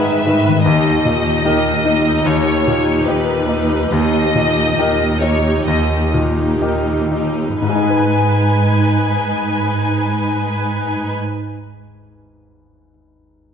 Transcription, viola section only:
Already playing: D#3 B4
0.26 D#3 B4
0.67 D#4 G4
1.06 D#4 G4
1.86 D#4 G4
2.66 D#4 G4
3.49 D#4 G4
4.35 D#4 G4
5.22 D#4 G4
6.14 D#4 G4
7.12 D#4 G4
7.62 D#4 B4

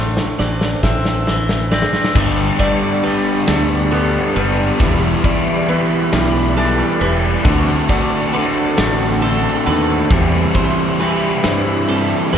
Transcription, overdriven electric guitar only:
2.15 G2 D3 G3 B3 D4
2.59 G3 B3 D4
3.03 D3 G3 B3 D4
3.47 G3 B3 D4
3.92 D3 G3 B3 D4
4.36 G3 B3 D4
4.80 E3 G3 B3 E4
5.24 G3 B3 E4
5.68 E3 G3 B3 E4
6.12 G3 B3 E4
6.56 E3 G3 B3 E4
7.01 G3 B3 E4
7.45 D3 A3 C4 F#4
7.89 A3 C4 F#4
8.33 D3 A3 C4 F#4
8.78 A3 C4 F#4
9.22 D3 A3 C4 F#4
9.66 A3 C4 F#4
10.10 E3 G3 C4 E4
10.55 G3 C4 E4
11.00 E3 G3 C4 E4
11.44 G3 C4 E4
11.88 E3 G3 C4 E4
12.33 C4 E4

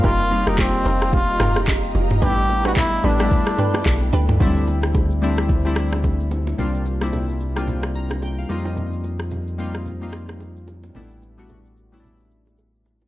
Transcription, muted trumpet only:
0.05 F4
0.48 D#4
0.60 C4
1.14 F4
2.23 G4
2.66 F#4
2.78 E4
3.05 D4

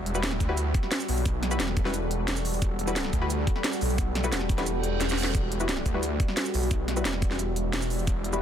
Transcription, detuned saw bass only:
Already playing: E1
0.40 D2
1.08 B1
1.60 E1
2.62 E1
3.13 D2
3.81 B1
4.32 E1
5.35 E1
5.86 D2
6.54 B1
7.05 E1
8.07 E1

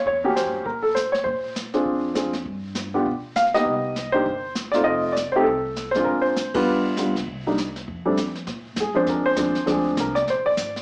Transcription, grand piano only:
0.07 C#5
0.24 A#3 C#4 F#4 G4
0.36 C5
0.66 A#4
0.83 A4
0.95 C5
1.12 C#5
1.24 C5
1.74 C4 D4 F4 G#4
2.14 C4 D4 F4 G#4
2.94 B3 D4 F4 G4
3.36 F5
3.54 A#3 B3 D#4 G4 D#5
4.12 A#3 D4 D#4 G4 C5
4.72 A3 C4 D#4 F4 D5
4.84 D#5
5.12 D5
5.32 A3 C4 D#4 C5
5.36 G4
5.43 A4
5.91 C5
5.96 G#3 C4 D4 F4
6.04 A#4
6.22 C5
6.54 G3 B3 D4 F4 B4
6.98 G3 B3 D4 F4
7.47 G3 A#3 D4 D#4
8.05 G3 A3 C4 D4
8.80 G#4
8.95 F3 G#3 C4 D4 C5
9.09 A#4
9.26 C5
9.37 F3 G#3 C4 D4
9.66 F3 G#3 C4 D4
9.70 G#4
10.00 A#4
10.15 D5
10.30 C5
10.46 D5

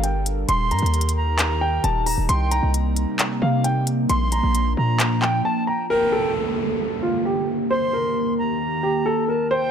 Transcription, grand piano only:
0.04 G5
0.49 C6
0.71 A#5
1.61 G5
1.84 A5
2.06 A#5
2.29 C6
2.52 A#5
3.42 F5
3.64 G5
4.10 C6
4.32 A#5
5.22 G5
5.45 A5
5.67 A#5
5.90 A#4
6.12 A4
7.03 F4
7.25 G4
7.71 C5
7.93 A#4
8.83 G4
9.06 A4
9.28 A#4
9.51 C5

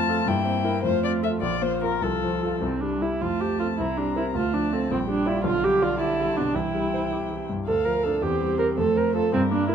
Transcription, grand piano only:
Already playing: F2 C4
0.09 F4 A4
0.26 G2
0.45 C4
0.64 E4 A#4
0.83 F2
1.03 C4
1.22 F4 A4
1.42 A#1
1.62 A#3
1.82 F4 A#4
2.02 C2
2.23 F3
2.43 F4 A4
2.62 C2
2.83 G3
3.02 E4 G4
3.21 F2
3.40 F3
3.60 C4 A4
3.79 C2
3.98 G3
4.16 C4 A#4
4.35 D2
4.54 F3
4.73 F4 A4
4.91 A#1
5.08 G3
5.26 F4 D5
5.44 B1
5.63 G3
5.82 D5
6.01 G4
6.19 G3
6.37 B2
6.55 C2
6.75 G3
6.94 C5
7.12 G4
7.31 G3
7.49 G2
7.68 D2
7.86 F3
8.06 D4 A4
8.22 E2
8.41 G3
8.59 G4 C5
8.78 F2
8.95 C4
9.15 F4 A4
9.33 G2
9.52 A#3
9.69 E4 A#4

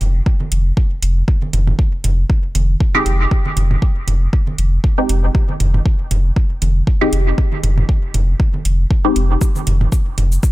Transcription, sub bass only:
0.01 F1
0.52 F1
1.02 F1
1.53 F1
2.04 F1
2.55 F1
3.06 F1
3.57 F1
4.07 F1
4.58 F1
5.09 F1
5.60 F1
6.11 F1
6.62 F1
7.12 F1
7.63 F1
8.14 F1
8.65 F1
9.16 F1
9.67 F1
10.18 F1

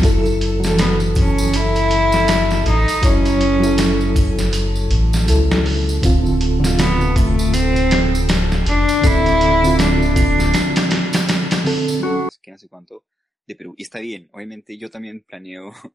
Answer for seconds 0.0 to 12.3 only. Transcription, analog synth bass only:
0.04 F#1
2.66 A1
3.03 F#1
4.91 A1
5.28 C#2
6.03 D1
8.66 F1
9.04 D1

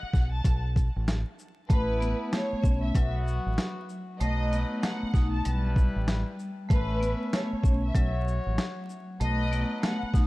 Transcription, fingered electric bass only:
0.03 muted fingered electric bass stroke
0.14 B1
0.45 B1
0.96 A1
1.70 A1
2.53 muted fingered electric bass stroke
2.64 B1
2.95 B1
3.46 A1
4.21 B1
5.03 muted fingered electric bass stroke
5.14 B1
5.46 B1
5.96 A1
6.70 A1
7.53 muted fingered electric bass stroke
7.64 B1
7.95 B1
8.46 A1
9.21 B1
10.03 muted fingered electric bass stroke
10.14 B1

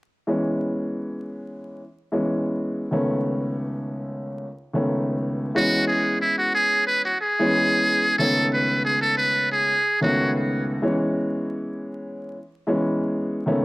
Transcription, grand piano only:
0.27 E3 G#3 B3 C#4
2.12 E3 G#3 B3 C#4
2.91 C#2 D#3 A3 B3 C#4
4.73 C#2 D#3 A3 B3 C#4
5.55 E3 G#3 B3 C#4
7.39 E3 G#3 B3 C#4
8.18 C#2 D#3 A3 B3 C#4
10.01 C#2 D#3 A3 B3 C#4
10.82 E3 G#3 B3 C#4
12.67 E3 G#3 B3 C#4
13.46 C#2 D#3 A3 B3 C#4

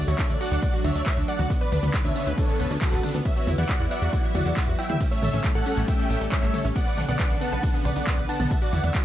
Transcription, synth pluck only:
0.08 F#4
0.19 D4
0.30 D5
0.41 F#4
0.52 D4
0.62 D5
0.73 F#4
0.84 D4
0.95 D5
1.06 F#4
1.17 D4
1.28 D5
1.39 F#4
1.50 B3
1.61 B4
1.72 D4
1.83 B3
1.94 B4
2.05 D4
2.16 B3
2.27 B4
2.38 D4
2.49 B3
2.60 B4
2.70 D4
2.81 B3
2.92 B4
3.03 D4
3.14 B3
3.25 E5
3.36 F#4
3.47 E4
3.58 E5
3.69 F#4
3.80 E4
3.91 E5
4.02 F#4
4.13 E4
4.24 E5
4.35 F#4
4.46 E4
4.57 E5
4.68 F#4
4.79 E4
4.90 E5
5.01 C#4
5.11 A3
5.22 A4
5.33 C#4
5.44 A3
5.55 A4
5.66 C#4
5.77 A3
5.88 A4
5.99 C#4
6.10 A3
6.21 A4
6.32 C#4
6.43 A3
6.54 A4
6.65 C#4
6.76 B3
6.87 B4
6.97 D4
7.08 B3
7.19 B4
7.30 D4
7.41 B3
7.52 B4
7.63 D4
7.74 B3
7.85 B4
7.96 D4
8.07 B3
8.18 B4
8.29 D4
8.40 B3
8.51 E5
8.62 F#4
8.73 E4
8.84 E5
8.95 F#4

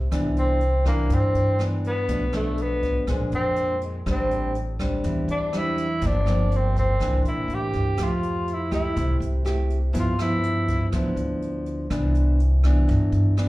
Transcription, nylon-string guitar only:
0.11 C3 E3 B3 D4
0.86 E3 D4
1.10 G2
1.59 E3 B3 D4
2.08 B2 F3 A3 D4
2.33 F3 A3 D4
3.08 A#2 G#3 C4 D4
4.06 A2 G3 C4 D4
4.79 G3 C4 D4
5.05 E3
5.53 G3 C4 D4
6.02 G2 F3 A#3 C4
6.26 F3 A#3 C4
7.00 C3 E3 A#3 D4
7.97 F3 A3 G4
8.71 A3 E4 G4
8.96 C3
9.45 A3 E4 G4
9.93 G2 F3 B3 E4
10.19 F3 B3 E4
10.92 D3 F3 B3 E4
11.91 C3 E3 B3 D4
12.64 E3 B3 D4
12.88 G2
13.37 E3 B3 D4

